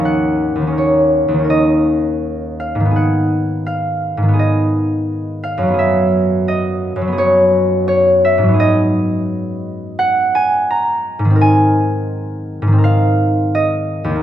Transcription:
X:1
M:4/4
L:1/8
Q:1/4=84
K:G#dor
V:1 name="Harp"
[df]2 c2 d3 e | f2 e2 d3 e | =e2 d2 c2 c e | d4 f g a2 |
g4 e2 d2 |]
V:2 name="Harp"
[D,,D,CDA]2 [D,,D,CA]2 [D,,D,CA]4 | [G,,D,B,G]4 [G,,D,B,G]4 | [F,,F,B,G]4 [F,,F,B,G]4 | [G,,F,B,G]8 |
[G,,D,^B,A]4 [G,,D,B,A]4 |]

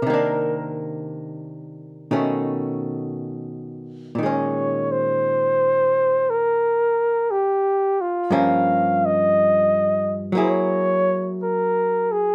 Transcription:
X:1
M:4/4
L:1/16
Q:"Swing" 1/4=58
K:Bbdor
V:1 name="Muted trumpet"
B2 z12 z2 | d2 c6 B4 G2 F2 | f2 e4- e z d4 B2 A2 |]
V:2 name="Hollow-body jazz guitar" clef=bass
[C,E,B,=D]8 [=B,,^D,=A,^C]8 | [B,,E,A,D]16 | [G,,F,B,D]8 [_G,B,_FA]8 |]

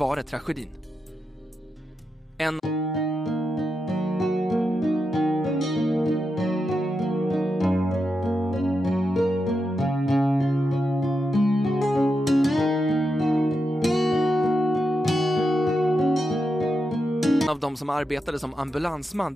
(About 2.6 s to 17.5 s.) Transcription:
X:1
M:4/4
L:1/16
Q:"Swing 16ths" 1/4=97
K:D#m
V:1 name="Steel-string acoustic guitar"
z16 | z16 | z16 | z12 z2 C D- |
D6 z2 F8 | F12 z2 C D |]
V:2 name="Nylon-string guitar"
D,2 D2 A,2 D2 F,2 F2 A,2 D2 | D,2 C D A,2 D2 F,2 F2 A,2 D2 | F,,2 C2 A,2 C2 F,2 A2 A,2 C,2 | C,2 E2 C2 E2 G,2 F G C2 E2 |
D,2 A,2 F2 D2 A,2 D2 A,2 D2 | D,2 A,2 F2 C D A,2 D2 A,2 D2 |]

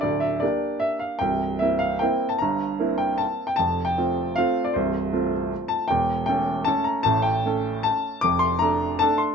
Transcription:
X:1
M:3/4
L:1/16
Q:1/4=154
K:Cmix
V:1 name="Upright piano"
d2 e2 d4 e2 f2 | g4 e2 f2 g3 a | b6 g2 a3 g | a3 g4- g f3 d |
c6 z4 a2 | g4 g4 a2 b2 | a2 g6 a4 | d'2 c'2 b4 a2 c'2 |]
V:2 name="Upright piano"
[D,,,D,,]4 [B,DG]8 | [C,,,C,,]4 [B,CE]4 [B,CE]4 | [G,,,G,,]4 [B,CE]8 | [F,,,F,,]4 [A,CF]4 [A,CF]4 |
[C,,,C,,]4 [A,CF]8 | [E,,,E,,]4 [A,^CA]4 [A,CA]4 | [A,,,A,,]4 [A,^CA]8 | [F,,,F,,]4 [A,DA]4 [A,DA]4 |]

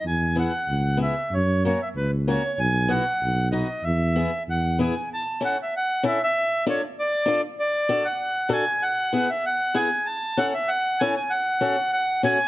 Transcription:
X:1
M:2/4
L:1/16
Q:1/4=96
K:E
V:1 name="Accordion"
g2 f4 e2 | c2 c e B2 c2 | g2 f4 d2 | e4 f2 g2 |
[K:A] a2 f e f2 e e- | e2 c2 d3 z | d3 f3 g2 | f3 e f2 g2 |
a2 f e f2 g g | f4 f2 g2 |]
V:2 name="Steel-string acoustic guitar"
z2 [B,EG]2 z2 [B,EG]2 | z2 [^A,CF]2 z2 [A,CF]2 | z2 [B,EF]2 z2 [B,DF]2 | z2 [B,EG]2 z2 [B,EG]2 |
[K:A] z2 [CEA]2 z2 [CEA]2 | z2 [D=FA]2 z2 [DFA]2 | z2 [DFA]2 z2 [DFA]2 | z2 [B,EG]2 z2 [B,EG]2 |
z2 [CEA]2 z2 [CEA]2 | z2 [CFA]2 z2 [CFA]2 |]
V:3 name="Tuba" clef=bass
E,,4 C,,4 | F,,4 C,,4 | B,,,4 B,,,4 | E,,4 E,,4 |
[K:A] z8 | z8 | z8 | z8 |
z8 | z8 |]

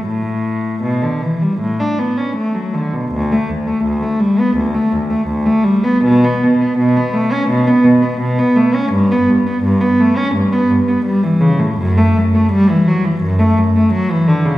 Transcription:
X:1
M:4/4
L:1/16
Q:1/4=83
K:D
V:1 name="Cello" clef=bass
A,,4 B,, D, E, G, A,, D B, C A, F, D, B,, | D,, A, D,, A, D,, A, G, B, D,, A, D,, A, D,, A, G, B, | B,, B, B,, B, B,, B, A, C B,, B, B,, B, B,, B, A, C | G,, B, G,, B, G,, B, A, C G,, B, G,, B, G, E, C, A,, |
F,, A, F,, A, G, E, F, E, F,, A, F,, A, F, E, D, C, |]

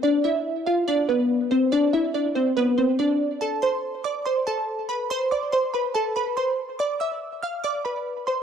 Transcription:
X:1
M:4/4
L:1/8
Q:1/4=142
K:Am
V:1 name="Synth pluck"
[Dd] [Ee]2 [Ff] [Dd] [B,B]2 [Cc] | [Dd] [Ee] [Dd] [Cc] [B,B] [Cc] [Dd]2 | [Aa] [cc']2 [dd'] [cc'] [Aa]2 [Bb] | [cc'] [dd'] [cc'] [Bb] [Aa] [Bb] [cc'] z |
[dd'] [ee']2 [ff'] [dd'] [Bb]2 [cc'] |]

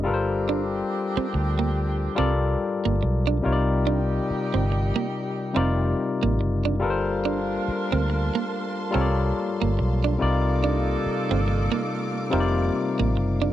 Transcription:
X:1
M:4/4
L:1/16
Q:"Swing 16ths" 1/4=71
K:Gm
V:1 name="String section"
z16 | z16 | [B,fac']16 | [B,Ed']16 |]
V:2 name="Tine electric piano"
[G,FAB=Bc]8 z2 [G,FA_Bd]6 | [C,G,EFB^cd]8 z2 [=C,G,EFBd]6 | [G,FAB=Bc]8 z2 [G,FA_B^cd]6 | [C,G,EFBd]8 z2 [C,G,EFBcd]6 |]
V:3 name="Saxophone section"
[CDG]12- [CDG]2 z2 | [G,EG]12- [G,EG]2 z2 | [DFB]12- [DFB]2 z2 | [EFA]12- [EFA]2 z2 |]
V:4 name="Clean electric guitar"
z2 D z2 C z B, z2 C z2 B, z D | z2 D z2 C z B, z2 C z2 B, z D | z2 D z2 C z B, z2 C z2 B, z D | z2 D z2 C z B, z2 C z2 B, z D |]
V:5 name="Fingered electric bass" clef=bass
G,,,4 z2 D,,4 C,,2 z G,,, =B,,,2 | C,,4 z G,,,2 z3 F,,,2 z A,,, ^F,,,2 | G,,,4 z D,,2 z3 C,,2 z G,,, =B,,,2 | C,,4 z G,,,2 z3 F,,,2 z A,,, ^F,,,2 |]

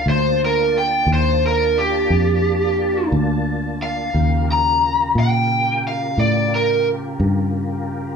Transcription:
X:1
M:12/8
L:1/8
Q:3/8=59
K:Gm
V:1 name="Lead electric guitar"
c B g c B G4 z2 f- | f b2 g2 f d B z4 |]
V:2 name="Tonewheel organ"
[B,DFa]12 | [_D,FGB]12 |]
V:3 name="Fingered electric bass" clef=bass
D,,3 E,,3 F,,3 D,,3 | E,,3 B,,3 A,,3 G,,3 |]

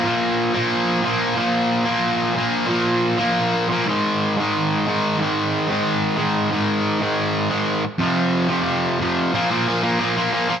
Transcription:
X:1
M:4/4
L:1/8
Q:1/4=181
K:Ablyd
V:1 name="Distorted electric guitar" clef=bass
[B,,F,B,]3 [B,,F,B,]3 [B,,F,B,]2 | [B,,F,B,]3 [B,,F,B,]3 [B,,F,B,]2 | [B,,F,B,]3 [B,,F,B,]3 [B,,F,B,] [A,,E,A,]- | [A,,E,A,]2 [A,,E,A,]3 [A,,E,A,]2 [A,,E,A,]- |
[A,,E,A,]2 [A,,E,A,]3 [A,,E,A,]2 [A,,E,A,]- | [A,,E,A,]2 [A,,E,A,]3 [A,,E,A,]2 z | [F,,C,F,]3 [F,,C,F,]3 [F,,C,F,]2 | [K:Cdor] [B,,F,B,] [B,,F,B,] [B,,F,B,] [B,,F,B,] [B,,F,B,] [B,,F,B,] [B,,F,B,] [B,,F,B,] |]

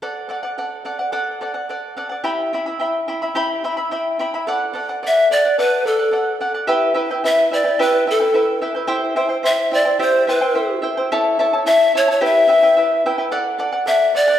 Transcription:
X:1
M:2/4
L:1/16
Q:1/4=108
K:Dmix
V:1 name="Charango"
[Adf]2 [Adf] [df] [Adf]2 [Adf] [df] | [Adf]2 [Adf] [df] [Adf]2 [Adf] [df] | [EGegb]2 [Eegb] [Eeb] [Eegb]2 [Eegb] [Eeb] | [EGegb]2 [Eegb] [Eeb] [Eegb]2 [Eegb] [Eeb] |
[Adf]2 [Adf] [df] [Adf]2 [Adf] [df] | [Adf]2 [Adf] [df] [Adf]2 [Adf] [df] | [EGBeg]2 [EBeg] [EBg] [EBeg]2 [EBeg] [EBg] | [EGBeg]2 [EBeg] [EBg] [EBeg]2 [EBeg] [EBg] |
[EGceg]2 [Eceg] [Ecg] [Eceg]2 [Eceg] [Ecg] | [EGceg]2 [Eceg] [Ecg] [Eceg]2 [Eceg] [Ecg] | [EA^cea]2 [Ecea] [Eca] [Ecea]2 [Ecea] [Eca] | [EGBeg]2 [EBeg] [EBg] [EBeg]2 [EBeg] [EBg] |
[Adf]2 [Adf] [df] [Adf]2 [Adf] [df] |]
V:2 name="Pan flute"
z8 | z8 | z8 | z8 |
z4 e2 d2 | B2 A4 z2 | z4 e2 d2 | B2 A4 z2 |
z4 e2 d2 | c2 B4 z2 | z4 e2 ^c c | e6 z2 |
z4 e2 d2 |]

